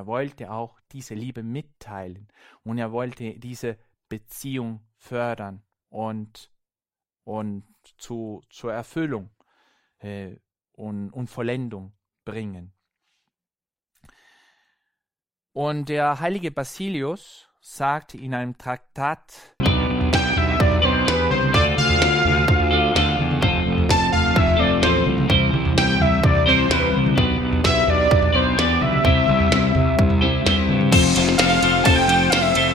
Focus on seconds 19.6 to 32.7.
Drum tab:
CC |----------------|----------------|----------------|----------------|
RD |----------------|----------------|----------------|----------------|
SD |----o-------o---|----o-------o---|----o-------o---|----o-------o---|
T2 |--------------oo|--o---o-------oo|--------------oo|--o---o-------oo|
FT |o--o--o--o--o---|o--o--o--o--o---|o--o--o--o--o---|o--o--o--o--o---|
BD |o---o---o-------|o-------o-------|o---o---o-------|o-------o-------|

CC |----------------|----------------|x---------------|
RD |----------------|----------------|x-x-x-x-x-x-x-x-|
SD |----o-------o---|----o-------o---|---oo-------o---|
T2 |--------------oo|--o---o-------oo|----------------|
FT |o--o--o--o--o---|o--o--o--o--o---|----------------|
BD |o---o---o-------|o-------o-------|o-------o-------|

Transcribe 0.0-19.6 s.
wollte auch diese Liebe mitteilen. Und er wollte diese Beziehung fördern und, und zu, zur Erfüllung äh, und, und Vollendung bringen. Und der heilige Basilius sagt in einem Traktat